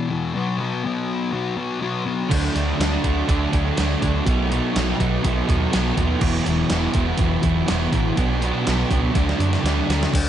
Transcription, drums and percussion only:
2.31 kick, crash
2.56 open hi-hat
2.81 snare, open hi-hat
3.04 kick, open hi-hat
3.29 kick, open hi-hat
3.53 kick, open hi-hat
3.77 snare, open hi-hat
4.02 kick, open hi-hat
4.27 kick, open hi-hat
4.52 open hi-hat
4.76 snare, open hi-hat
5.00 kick, open hi-hat
5.24 kick, open hi-hat
5.49 kick, open hi-hat
5.73 snare, open hi-hat
5.97 kick, open hi-hat
6.21 kick, crash
6.46 open hi-hat
6.70 snare, open hi-hat
6.94 kick, open hi-hat
7.18 kick, open hi-hat
7.43 kick, open hi-hat
7.68 snare, open hi-hat
7.93 kick, open hi-hat
8.17 kick, open hi-hat
8.42 open hi-hat
8.67 snare, open hi-hat
8.91 kick, open hi-hat
9.15 kick, snare, open hi-hat
9.29 snare
9.40 open hi-hat
9.53 snare
9.66 snare, open hi-hat
9.90 snare, open hi-hat
10.03 snare
10.14 kick, open hi-hat, crash

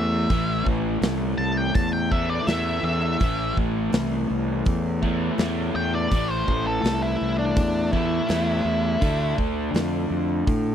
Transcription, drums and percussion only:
0.30 kick, open hi-hat
0.66 kick
1.02 snare, open hi-hat
1.75 kick, open hi-hat
2.12 kick
2.47 snare, open hi-hat
3.20 kick, open hi-hat
3.57 kick
3.93 snare, open hi-hat
4.65 kick, open hi-hat
5.03 kick
5.38 snare, open hi-hat
6.11 kick, open hi-hat
6.48 kick
6.84 snare, open hi-hat
7.56 kick, open hi-hat
7.93 kick
8.29 snare, open hi-hat
9.01 kick, open hi-hat
9.38 kick
9.75 snare, open hi-hat
10.47 kick, open hi-hat

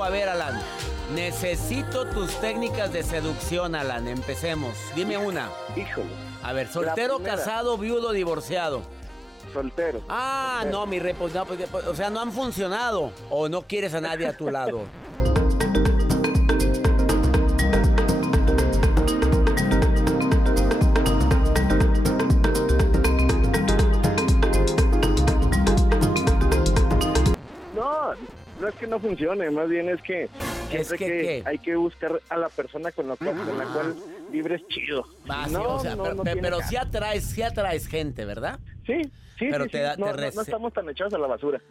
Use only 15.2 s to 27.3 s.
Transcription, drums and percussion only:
15.25 mid tom, shaker
15.36 kick, cross-stick, high conga, shaker
15.50 shaker
15.60 cross-stick, high conga, low conga, shaker
15.75 shaker
15.85 kick, cross-stick, shaker
16.00 shaker
16.09 high bongo, high conga, low conga, shaker
16.24 cross-stick, shaker
16.35 kick, shaker
16.49 cross-stick, shaker
16.60 shaker
16.74 shaker
16.84 kick, cross-stick, high conga, shaker
16.99 shaker
17.09 cross-stick, high bongo, low conga, shaker
17.23 low conga, shaker
17.34 kick, cross-stick, high conga, shaker
17.49 shaker
17.59 high conga, low conga, shaker
17.73 cross-stick, shaker
17.84 kick, shaker
17.98 cross-stick, shaker
18.08 high bongo, high conga, low conga, shaker
18.23 shaker
18.33 kick, cross-stick, high conga, shaker
18.48 low bongo, shaker
18.58 cross-stick, low bongo, shaker
18.73 shaker
18.83 kick, cross-stick, shaker
18.97 high bongo, high conga, shaker
19.08 shaker
19.22 cross-stick, shaker
19.32 kick, high conga, shaker
19.47 cross-stick, shaker
19.57 high conga, low conga, shaker
19.72 shaker
19.82 kick, cross-stick, shaker
19.97 shaker
20.07 cross-stick, high bongo, high conga, low conga, shaker
20.21 shaker
20.32 kick, cross-stick, shaker
20.46 shaker
20.57 shaker
20.71 cross-stick, shaker
20.81 kick, high conga, shaker
20.96 cross-stick, shaker
21.06 high bongo, low conga, shaker
21.21 low conga, shaker
21.31 kick, cross-stick, high conga, shaker
21.45 shaker
21.56 cross-stick, high conga, low conga, shaker
21.70 shaker
21.80 kick, cross-stick, shaker
21.95 shaker
22.05 high bongo, high conga, low conga, shaker
22.20 cross-stick, shaker
22.30 kick, high conga, shaker
22.44 cross-stick, high bongo, low bongo, shaker
22.55 low bongo, shaker
22.69 shaker
22.79 kick, cross-stick, shaker
22.94 high bongo, high conga, shaker
23.04 cross-stick, shaker
23.19 shaker
23.29 kick, cross-stick, closed hi-hat, high conga, shaker
23.43 mid tom, shaker
23.54 cross-stick, high conga, low conga, shaker
23.68 closed hi-hat, shaker
23.79 kick, cross-stick, closed hi-hat, shaker
23.93 shaker
24.03 mid tom, high bongo, high conga, low conga, shaker
24.18 cross-stick, closed hi-hat, shaker
24.28 kick, closed hi-hat, shaker
24.43 cross-stick, shaker
24.53 shaker
24.68 closed hi-hat, shaker
24.77 kick, cross-stick, closed hi-hat, high conga, shaker
24.93 shaker
25.03 cross-stick, high bongo, low conga, shaker
25.17 closed hi-hat, low conga, shaker
25.28 kick, cross-stick, closed hi-hat, high conga, shaker
25.42 mid tom, shaker
25.52 high conga, low conga, shaker
25.67 cross-stick, closed hi-hat, shaker
25.77 kick, closed hi-hat, shaker
25.92 cross-stick, shaker
26.01 mid tom, high bongo, high conga, low conga, shaker
26.17 closed hi-hat, shaker
26.27 kick, cross-stick, closed hi-hat, high conga, shaker
26.41 low bongo, shaker
26.52 cross-stick, low bongo, shaker
26.66 closed hi-hat, shaker
26.76 kick, cross-stick, closed hi-hat, shaker
26.90 mid tom, high bongo, high conga, shaker
27.01 shaker
27.15 cross-stick, closed hi-hat, shaker
27.26 kick, closed hi-hat, high conga, shaker

